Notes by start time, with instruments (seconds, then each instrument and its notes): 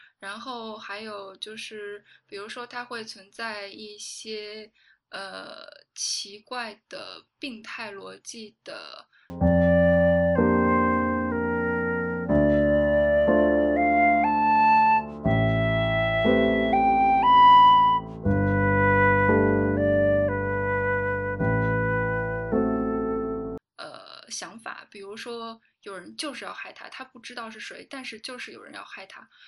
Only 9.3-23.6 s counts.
Already playing: grand piano G#3 D#4 G4 C5
9.41 grand piano F2, flute D5
10.35 grand piano A#3 D4 G4 A#4, flute C5
11.31 flute A#4
12.27 grand piano D2, flute D5
13.27 grand piano A3 D4 F4 C5
13.76 flute F5
14.23 flute A5
15.24 grand piano A1, flute E5
16.24 grand piano A3 C4 G4 B4
16.72 flute G5
17.22 flute B5
18.23 grand piano G1, flute B4
19.28 grand piano A3 D4 G4 A4
19.77 flute D5
20.28 flute B4
21.37 grand piano A1, flute B4
22.51 grand piano A3 C4 F#4 A4, flute A4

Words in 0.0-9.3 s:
然后还有就是比如说他会存在一些呃奇怪的病态逻辑的。